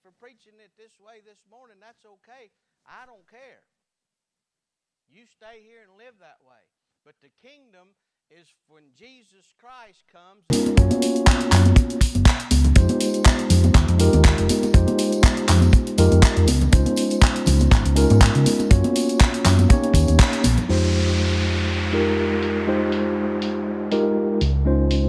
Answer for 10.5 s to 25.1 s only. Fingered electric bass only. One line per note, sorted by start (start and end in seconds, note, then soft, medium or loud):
10.77 10.88 F#2 loud
11.52 11.71 F#2 medium
12.15 12.23 F#1 medium
12.51 12.70 C#2 medium
12.76 12.86 F2 loud
13.50 13.69 F2 medium
13.75 13.85 D#2 medium
13.88 14.06 F2 loud
14.13 14.31 D#2 loud
14.38 14.47 F1 medium
14.74 14.84 F2 loud
15.49 15.68 F2 loud
15.98 16.08 F2 medium
16.12 16.20 F2 medium
16.37 16.48 F2 medium
16.48 16.67 C#2 medium
16.73 16.83 C#2 loud
17.47 17.66 C#2 medium
17.71 17.82 G#1 medium
17.85 18.03 C#2 loud
18.10 18.28 G#2 loud
18.35 18.43 C#3 medium
18.71 18.81 F#2 loud
19.45 19.64 F#2 medium
19.94 20.04 D#2 loud
20.08 20.17 D#2 medium
20.45 20.55 A#1 loud
20.69 24.39 F2 medium
24.41 25.08 C#2 medium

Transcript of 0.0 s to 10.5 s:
for preaching it this way this morning, that's okay. I don't care. You stay here and live that way. But the kingdom is when Jesus Christ comes